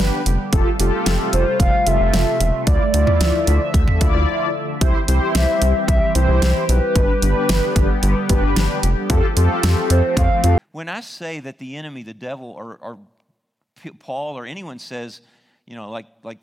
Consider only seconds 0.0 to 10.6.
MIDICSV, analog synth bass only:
0, 0, Header, 1, 2, 480
1, 0, Start_track
1, 0, Tempo, 535714
1, 472, Time_signature, 4, 2, 24, 8
1, 9480, End_track
2, 0, Start_track
2, 0, Title_t, "Analog synth bass"
2, 0, Program_c, 0, 38
2, 0, Note_on_c, 0, 31, 93
2, 94, Note_off_c, 0, 31, 0
2, 232, Note_on_c, 0, 29, 89
2, 334, Note_off_c, 0, 29, 0
2, 472, Note_on_c, 0, 29, 109
2, 574, Note_off_c, 0, 29, 0
2, 712, Note_on_c, 0, 29, 100
2, 814, Note_off_c, 0, 29, 0
2, 952, Note_on_c, 0, 29, 104
2, 1054, Note_off_c, 0, 29, 0
2, 1192, Note_on_c, 0, 29, 99
2, 1294, Note_off_c, 0, 29, 0
2, 1430, Note_on_c, 0, 29, 95
2, 1533, Note_off_c, 0, 29, 0
2, 1672, Note_on_c, 0, 29, 96
2, 1774, Note_off_c, 0, 29, 0
2, 1792, Note_on_c, 0, 29, 89
2, 1894, Note_off_c, 0, 29, 0
2, 1912, Note_on_c, 0, 29, 100
2, 2014, Note_off_c, 0, 29, 0
2, 2152, Note_on_c, 0, 28, 96
2, 2254, Note_off_c, 0, 28, 0
2, 2392, Note_on_c, 0, 38, 107
2, 2494, Note_off_c, 0, 38, 0
2, 2632, Note_on_c, 0, 38, 101
2, 2734, Note_off_c, 0, 38, 0
2, 2872, Note_on_c, 0, 38, 104
2, 2974, Note_off_c, 0, 38, 0
2, 3112, Note_on_c, 0, 38, 106
2, 3214, Note_off_c, 0, 38, 0
2, 3351, Note_on_c, 0, 38, 98
2, 3453, Note_off_c, 0, 38, 0
2, 3594, Note_on_c, 0, 38, 105
2, 3695, Note_off_c, 0, 38, 0
2, 3712, Note_on_c, 0, 38, 105
2, 3814, Note_off_c, 0, 38, 0
2, 4313, Note_on_c, 0, 36, 107
2, 4414, Note_off_c, 0, 36, 0
2, 4552, Note_on_c, 0, 36, 101
2, 4654, Note_off_c, 0, 36, 0
2, 4792, Note_on_c, 0, 36, 107
2, 4894, Note_off_c, 0, 36, 0
2, 5032, Note_on_c, 0, 36, 98
2, 5134, Note_off_c, 0, 36, 0
2, 5271, Note_on_c, 0, 36, 101
2, 5373, Note_off_c, 0, 36, 0
2, 5512, Note_on_c, 0, 36, 96
2, 5614, Note_off_c, 0, 36, 0
2, 5632, Note_on_c, 0, 36, 98
2, 5734, Note_off_c, 0, 36, 0
2, 5752, Note_on_c, 0, 36, 98
2, 5854, Note_off_c, 0, 36, 0
2, 5992, Note_on_c, 0, 35, 98
2, 6094, Note_off_c, 0, 35, 0
2, 6232, Note_on_c, 0, 31, 104
2, 6334, Note_off_c, 0, 31, 0
2, 6472, Note_on_c, 0, 31, 98
2, 6574, Note_off_c, 0, 31, 0
2, 6712, Note_on_c, 0, 31, 101
2, 6814, Note_off_c, 0, 31, 0
2, 6952, Note_on_c, 0, 31, 101
2, 7054, Note_off_c, 0, 31, 0
2, 7192, Note_on_c, 0, 31, 104
2, 7294, Note_off_c, 0, 31, 0
2, 7434, Note_on_c, 0, 31, 97
2, 7535, Note_off_c, 0, 31, 0
2, 7551, Note_on_c, 0, 31, 103
2, 7654, Note_off_c, 0, 31, 0
2, 7672, Note_on_c, 0, 31, 96
2, 7774, Note_off_c, 0, 31, 0
2, 7912, Note_on_c, 0, 29, 92
2, 8014, Note_off_c, 0, 29, 0
2, 8152, Note_on_c, 0, 41, 118
2, 8254, Note_off_c, 0, 41, 0
2, 8392, Note_on_c, 0, 41, 96
2, 8494, Note_off_c, 0, 41, 0
2, 8632, Note_on_c, 0, 41, 102
2, 8734, Note_off_c, 0, 41, 0
2, 8872, Note_on_c, 0, 41, 103
2, 8974, Note_off_c, 0, 41, 0
2, 9110, Note_on_c, 0, 41, 101
2, 9213, Note_off_c, 0, 41, 0
2, 9352, Note_on_c, 0, 41, 102
2, 9454, Note_off_c, 0, 41, 0
2, 9480, End_track
0, 0, End_of_file